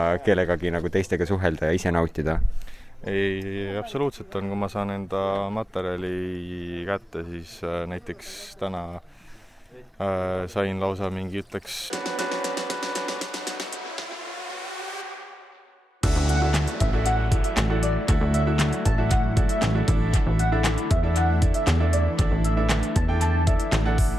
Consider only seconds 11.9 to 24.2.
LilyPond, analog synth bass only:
\new Staff \with { instrumentName = "Analog synth bass" } { \clef bass \time 4/4 \key d \major \tempo 4 = 117 r1 | r1 | d,16 d,4~ d,16 a,,4. a,,4 | d,16 d,4~ d,16 a,,4. a,,8 a,,8~ |
a,,16 a,,4~ a,,16 e,4. e,4 | a,,16 a,,4~ a,,16 e,4. a,,4 | }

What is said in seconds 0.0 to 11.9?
kellegagi nagu teistega suhelda ja ise nautida? ei, absoluutselt on, kui ma saan enda materjali kätte, siis äh, näiteks täna äh, sain lausa mingi, ütleks